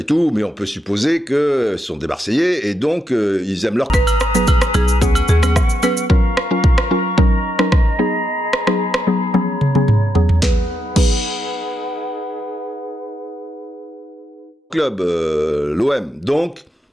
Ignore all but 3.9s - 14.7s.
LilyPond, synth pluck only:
\new Staff \with { instrumentName = "Synth pluck" } { \time 4/4 \key gis \dorian \tempo 4 = 111 r8. <fis b dis' gis'>8. <fis b dis' gis'>8 <fis b cis' gis'>8. <fis b cis' gis'>8. <fis b cis' gis'>8 | <fis cis' eis' ais'>8. <fis cis' eis' ais'>8. <fis cis' eis' ais'>8 <fis cis' dis' ais'>8. <fis cis' dis' ais'>8. <fis b dis' gis'>8 | r8. <fis b dis' gis'>8. <fis b dis' gis'>8 <fis b cis' gis'>8. <fis b cis' gis'>8. <fis b cis' gis'>8 | <fis b dis' gis'>16 r8. <fis b dis' gis'>2.~ |
<fis b dis' gis'>1 | }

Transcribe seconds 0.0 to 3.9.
tout, mais on peut supposer que ce sont des Marseillais, et donc euh, ils aiment leur